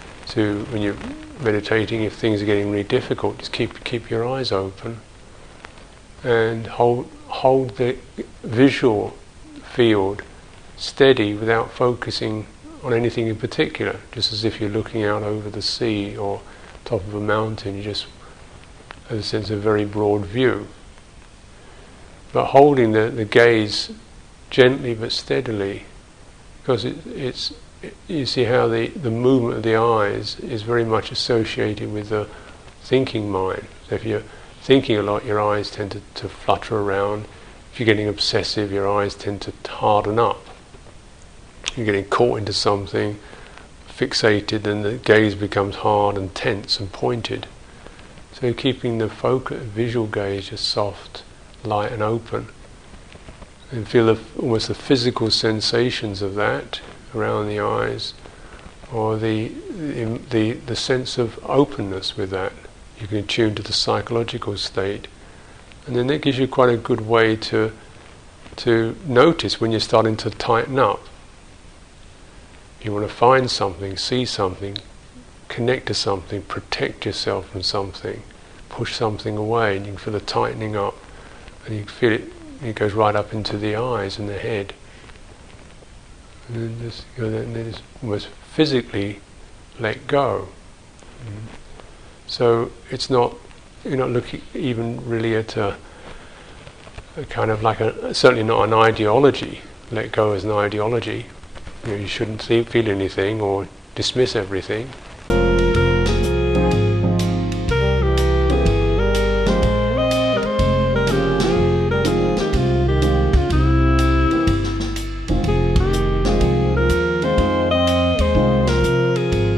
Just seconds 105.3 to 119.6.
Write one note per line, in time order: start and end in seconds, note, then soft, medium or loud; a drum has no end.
105.30 105.71 F1 medium
105.30 105.75 F3 medium
105.30 105.71 G#3 medium
105.30 105.72 C#4 medium
105.30 105.72 F4 medium
105.30 105.72 A#4 medium
105.30 105.75 A#4 medium
105.58 ride soft
105.74 106.20 F1 medium
105.74 106.05 F3 medium
105.74 106.05 A#4 loud
105.74 kick soft
105.74 ride medium
106.06 107.48 F3 medium
106.06 107.49 G#4 medium
106.06 snare medium
106.06 ride medium
106.23 106.69 C2 medium
106.23 hi-hat pedal medium
106.55 106.70 F3 medium
106.55 106.70 C4 medium
106.55 106.70 D#4 medium
106.55 106.71 G#4 medium
106.55 ride soft
106.71 107.64 G#1 medium
106.71 kick soft
106.71 ride medium
107.03 107.65 F3 medium
107.03 107.66 C4 medium
107.03 107.66 D#4 medium
107.03 107.66 F4 medium
107.19 hi-hat pedal medium
107.19 ride medium
107.52 ride soft
107.68 108.61 C2 medium
107.68 108.04 G3 medium
107.68 108.04 A#4 medium
107.68 kick soft
107.68 ride medium
108.03 108.51 E3 medium
108.03 108.54 G4 medium
108.17 hi-hat pedal medium
108.17 ride medium
108.49 108.64 E3 medium
108.49 109.00 E3 medium
108.49 108.64 A#3 medium
108.49 108.65 C4 medium
108.49 108.65 G4 medium
108.49 109.01 G#4 medium
108.49 ride soft
108.65 109.59 G1 medium
108.65 kick soft
108.65 ride medium
108.98 109.49 G3 medium
108.98 109.50 A#4 medium
109.14 hi-hat pedal medium
109.14 ride medium
109.46 109.61 F3 medium
109.46 109.96 G#3 medium
109.46 109.61 A#3 medium
109.46 109.61 C#4 medium
109.46 109.61 G4 medium
109.46 109.99 C5 medium
109.46 snare soft
109.46 ride soft
109.62 110.39 A#1 medium
109.62 kick soft
109.62 ride medium
109.95 110.35 C4 medium
109.95 110.39 D#5 loud
110.11 hi-hat pedal medium
110.11 ride medium
110.33 110.46 G3 medium
110.33 110.47 A#4 medium
110.43 110.91 G#3 medium
110.43 110.93 C5 medium
110.43 muted upright bass stroke soft
110.43 ride soft
110.59 111.52 F1 medium
110.59 kick soft
110.59 ride medium
110.91 111.12 G3 medium
110.91 111.13 A#4 medium
111.06 111.41 C#3 medium
111.06 111.56 F3 medium
111.06 111.56 A#3 medium
111.06 111.56 C#4 soft
111.06 111.57 G#4 medium
111.06 hi-hat pedal medium
111.06 ride medium
111.11 111.42 G4 loud
111.40 111.87 F3 medium
111.40 snare medium
111.40 ride medium
111.44 111.87 G#4 medium
111.56 112.33 F1 medium
111.90 112.06 G3 medium
111.90 112.10 A#4 medium
112.04 112.79 D#3 medium
112.04 112.37 F3 medium
112.04 112.79 G#3 medium
112.04 112.79 C4 medium
112.04 112.79 F4 medium
112.04 hi-hat pedal medium
112.04 ride medium
112.08 112.39 G#4 medium
112.36 112.56 D#3 medium
112.36 112.58 G4 medium
112.36 muted upright bass stroke soft
112.36 snare soft
112.36 ride soft
112.53 113.30 C2 medium
112.53 112.85 C3 medium
112.53 kick soft
112.53 ride medium
112.57 112.87 F4 medium
112.86 113.37 D#3 medium
112.86 113.38 G4 medium
113.02 113.31 D#3 medium
113.02 113.31 G#3 medium
113.02 113.31 C4 soft
113.02 113.32 F4 medium
113.02 hi-hat pedal soft
113.02 ride medium
113.33 113.49 C#2 medium
113.33 113.51 C#3 medium
113.33 113.52 F4 medium
113.33 kick medium
113.33 ride soft
113.50 114.27 C2 medium
113.50 114.93 C3 medium
113.50 114.93 E4 medium
113.50 kick soft
113.50 ride medium
113.99 hi-hat pedal medium
113.99 ride medium
114.31 114.46 E3 medium
114.31 114.46 A#3 medium
114.31 114.47 C4 medium
114.31 114.47 G4 medium
114.31 muted upright bass stroke soft
114.31 ride soft
114.47 115.24 G1 medium
114.47 kick soft
114.47 ride medium
114.64 snare soft
114.80 snare soft
114.96 hi-hat pedal medium
114.96 ride medium
115.28 115.43 E1 medium
115.28 115.43 D#3 medium
115.28 115.44 G#3 medium
115.28 115.44 C4 soft
115.28 115.44 F4 medium
115.28 ride soft
115.44 116.37 F1 medium
115.44 115.76 F3 medium
115.44 kick soft
115.44 ride medium
115.48 115.76 G#4 medium
115.76 116.27 D#3 medium
115.76 kick medium
115.76 ride medium
115.80 116.30 G4 medium
115.93 hi-hat pedal medium
116.24 116.87 D#3 medium
116.24 116.74 F3 medium
116.24 116.87 G#3 medium
116.24 116.87 C4 medium
116.24 116.87 F4 medium
116.24 116.75 G#4 medium
116.24 snare soft
116.24 ride soft
116.40 116.86 C2 medium
116.40 kick soft
116.40 ride medium
116.76 117.26 F3 medium
116.76 117.25 A#4 medium
116.89 117.35 D#2 medium
116.89 hi-hat pedal medium
116.89 ride medium
117.22 117.36 D#3 medium
117.22 117.37 G#3 medium
117.22 117.71 G#3 medium
117.22 117.38 C4 medium
117.22 117.38 F4 medium
117.22 117.70 C5 medium
117.22 ride soft
117.38 118.15 F2 medium
117.38 117.67 D#3 medium
117.38 117.68 G#3 medium
117.38 117.68 C4 medium
117.38 117.68 F4 medium
117.38 kick soft
117.38 ride medium
117.71 118.20 C4 medium
117.71 118.23 D#5 loud
117.87 hi-hat pedal medium
117.87 ride medium
118.18 118.34 D#2 medium
118.18 118.70 G#3 medium
118.18 118.70 C5 medium
118.18 ride medium
118.35 118.80 C2 medium
118.35 118.64 D#3 medium
118.35 118.64 G#3 medium
118.35 118.65 C4 medium
118.35 118.65 F4 medium
118.35 kick soft
118.67 119.17 F3 medium
118.67 119.18 A#4 medium
118.67 snare medium
118.67 ride medium
118.83 119.29 C3 medium
118.83 hi-hat pedal medium
119.16 119.57 F3 medium
119.16 119.57 G#4 medium
119.16 ride soft
119.32 119.57 G#1 medium
119.32 kick soft
119.32 ride medium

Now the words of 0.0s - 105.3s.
to when you're meditating, if things are getting really difficult, just keep keep your eyes open and hold hold the visual field steady without focusing on anything in particular, just as if you're looking out over the sea or top of a mountain, you just have a sense of very broad view but holding the, the gaze gently but steadily, because it, it's you see how the, the movement of the eyes is very much associated with the thinking mind. So if you're thinking a lot, your eyes tend to, to flutter around. If you're getting obsessive, your eyes tend to harden up. You're getting caught into something, fixated, and the gaze becomes hard and tense and pointed. So keeping the focus, visual gaze just soft light and open. And feel the, almost the physical sensations of that around the eyes, or the, the, the sense of openness with that. You can tune to the psychological state. And then that gives you quite a good way to, to notice when you're starting to tighten up. You want to find something, see something, connect to something, protect yourself from something, push something away, and you can feel the tightening up and you feel it, it goes right up into the eyes and the head. And then just, you know, then just almost physically let go. Mm. So it's not, you're not looking even really at a, a kind of like a, certainly not an ideology, let go as an ideology. You, know, you shouldn't feel anything or dismiss everything,